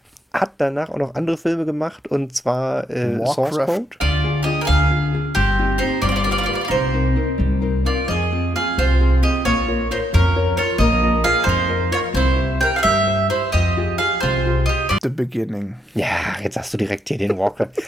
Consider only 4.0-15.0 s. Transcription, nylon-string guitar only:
4.00 D3
4.23 D4 F4 G#4
4.46 D4 F4 G#4
4.68 D3
4.90 D4 F4 G#4
5.14 D4 F4 G#4
5.36 G3
5.58 C4 D#4 G4
5.81 C4 D#4 G4
6.05 G3
6.26 F4 G4 B4
6.48 F4 G4 B4
6.71 C3
6.93 C4 D#4 A#4
7.16 C4 D#4 A#4
7.38 G3
7.61 C4 D#4 A#4 C5
7.84 C4 D#4 A#4 F5
8.09 F3
8.32 C4 F4 G#4
8.55 C4 F4 G#4
8.78 C3
9.00 C4 F4 G#4
9.22 C4 F4 G#4
9.45 A#3
9.68 F4 A#4 C#5
9.90 F4 A#4 C#5
10.13 F3
10.36 F4 A#4 C#5
10.57 F4 A#4 C#5
10.80 A#3
11.02 F4 A#4 D#5
11.24 F4 A#4 D#5
11.46 F3
11.68 F4 A#4 D#5
11.91 F4 A#4 D#5
12.13 C4
12.36 G4 C5 E5
12.61 G4 C5 E5
12.84 G3
13.07 G4 C5 E5
13.30 G4 C5 E5
13.54 F3
13.77 F4 G4 G#4
13.99 F4 G4 G#4
14.23 C3
14.46 F4 G4 G#4
14.68 F4 G4 G#4
14.90 G3

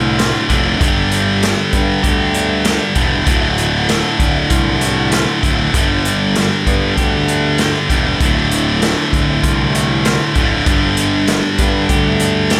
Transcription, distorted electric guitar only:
Already playing: D2 A2 D3
0.48 D2 A2 D3
0.78 G2 D3 G3
2.95 G2 D3 G3
3.25 D2 A2 D3
5.43 D2 A2 D3
5.73 G2 D3 G3
7.89 G2 D3 G3
8.20 D2 A2 D3
10.35 D2 A2 D3
10.65 G2 D3 G3

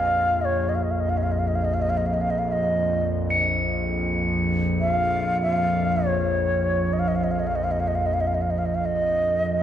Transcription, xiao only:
Already playing: F5
0.41 C#5 D#5
0.69 D#5
0.75 F5
0.83 D#5
0.91 F5
1.00 D#5
1.09 F5
1.17 D#5
1.23 F5
1.31 D#5
1.39 F5
1.48 D#5
1.55 F5
1.65 D#5
1.74 F5
1.82 D#5
1.89 F5
1.97 D#5
2.06 F5
2.13 D#5
2.21 F5
2.30 D#5
2.38 F5
2.48 D#5 F5
4.81 F5
5.42 F5
6.07 C#5
6.93 D#5
6.99 F5
7.08 D#5
7.16 F5
7.24 D#5
7.31 F5
7.40 D#5
7.47 F5
7.56 D#5
7.64 F5
7.72 D#5
7.80 F5
7.88 D#5
7.95 F5
8.06 D#5
8.14 F5
8.21 D#5
8.27 F5
8.35 D#5
8.42 F5
8.51 D#5
8.59 F5
8.66 D#5
8.75 F5
8.85 D#5

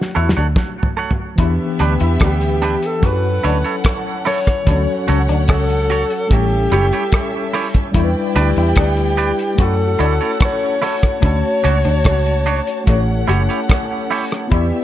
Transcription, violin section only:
1.39 B3 G4 E5
3.03 C#4 A4 F#5
4.67 C#4 C#5 F#5
6.31 C#4 A4 E5
7.95 E4 D5 G5
9.58 C#4 A4 F#5
11.22 F#4 C#5 A5
12.87 C#4 A4 F#5
14.52 B3 G4 E5

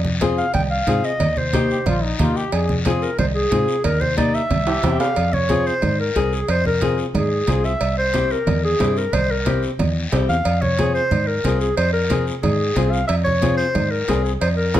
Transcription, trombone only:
1.70 G4
1.86 F4
2.03 D#4
2.20 F4
2.36 G4
2.53 G#4
4.67 G4
4.84 E4
4.92 G4

